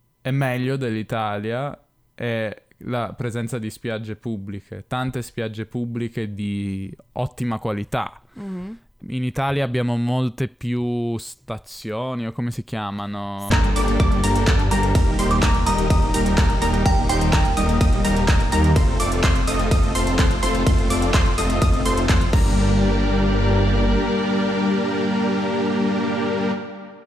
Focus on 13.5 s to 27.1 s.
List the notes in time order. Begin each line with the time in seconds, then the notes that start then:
Already playing: A#3 D4 A4
13.52 G1 G3 A#3 D4 G4 A#4 A#5, kick, clap, closed hi-hat
13.64 closed hi-hat
13.76 G1 G3 A#3 D4 G4 D5 D6, open hi-hat
13.88 closed hi-hat
14.00 G1 G3 A#3 G4 D5 D6, kick, closed hi-hat
14.12 closed hi-hat
14.24 G1 G3 A#3 D4 G4 A#4 A#5, open hi-hat
14.36 closed hi-hat
14.47 G2 G3 A#3 G4 A4 A5, kick, clap, closed hi-hat
14.59 closed hi-hat
14.71 G1 G3 A#3 D4 G4 A#4 A#5, open hi-hat
14.83 closed hi-hat
14.95 D#1 D#3 G3 A#3 D#4 G4 A#4 A#5, kick, closed hi-hat, ride
15.19 D#1 G3 A#3 D#4 G4 C5 C6, open hi-hat
15.31 D6, closed hi-hat
15.43 D#1 G3 A#3 D#4 G4 A#4 A#5, kick, clap, closed hi-hat, ride
15.55 closed hi-hat
15.66 D#1 G3 A#3 D#4 G4 D#5 A#5 D#6, open hi-hat
15.78 closed hi-hat
15.90 D#1 G3 A#3 G4 D#6, kick, closed hi-hat, ride
16.02 closed hi-hat
16.14 D#1 G3 A#3 D#4 G4 A#4 A#5, open hi-hat
16.26 closed hi-hat
16.38 D#1 G3 A#3 D#4 G4 A#4 A#5, kick, clap, closed hi-hat, ride
16.50 closed hi-hat
16.62 D#1 G3 A#3 D#4 G4 A#4 A#5, open hi-hat
16.74 closed hi-hat
16.86 D#1 G5 A#5, kick, closed hi-hat, ride
17.09 D#1 G3 A#3 D#4 G4 C5 G5 C6, open hi-hat
17.21 closed hi-hat
17.33 D#1 G3 A#3 D#4 G4 A#4 A#5, kick, clap, closed hi-hat, ride
17.45 closed hi-hat
17.57 D#1 G3 A#3 D#4 G4 D#5 D#6, open hi-hat
17.69 closed hi-hat
17.81 D#1 G3 A#3 D#4 G4 D#5 D#6, kick, closed hi-hat, ride
17.93 closed hi-hat
18.05 D#1 G3 A#3 D#4 G4 A#4 A#5, open hi-hat
18.17 closed hi-hat
18.28 D#1 G3 A#3 D#4 G4 A#5, kick, clap, closed hi-hat, ride
18.40 closed hi-hat
18.52 D#2 G3 A#3 D#4 G4 A#4 A#5, open hi-hat
18.64 closed hi-hat
18.76 F1 A3 C4 F4 A4 C6, kick, closed hi-hat, ride
19.00 F1 A3 C4 F4 A4 D5 D6, open hi-hat
19.12 closed hi-hat
19.24 F1 A3 C4 F4 C6, kick, clap, closed hi-hat, ride
19.36 closed hi-hat
19.47 F1 A3 C4 F4 A4 D#5 D#6, open hi-hat
19.59 closed hi-hat
19.71 F1 A3 C4 F4 A4 D#5 D#6, kick, closed hi-hat, ride
19.83 closed hi-hat
19.95 F1 A3 C4 F4 A4 C5 C6, open hi-hat
20.07 closed hi-hat
20.19 F1 A3 C4 F4 A4 C5 C6, kick, clap, closed hi-hat, ride
20.31 closed hi-hat
20.43 F1 A3 C4 F4 A4 C5 C6, open hi-hat
20.55 closed hi-hat
20.66 F1 A3 C4 F4 A4 C5 C6, kick, closed hi-hat, ride
20.78 closed hi-hat
20.90 F1 A3 C4 F4 A4 D5 D6, open hi-hat
21.02 closed hi-hat
21.14 F1 A3 C4 F4 A4 C5 C6, kick, clap, closed hi-hat, ride
21.26 closed hi-hat
21.38 F1 A3 C4 F4 A4 D#5 D#6, open hi-hat
21.50 closed hi-hat
21.62 F1 A3 C4 F4 A4 D#5 D#6, kick, closed hi-hat, ride
21.74 closed hi-hat
21.86 F1 A3 C4 F4 A4 C5 C6, open hi-hat
21.97 closed hi-hat
22.09 F2 A3 C4 F4 A4 C5 C6, kick, clap, closed hi-hat, ride
22.21 closed hi-hat
22.33 G1 G3 A#3 D4 G4 A#4 D5 A#5, kick, crash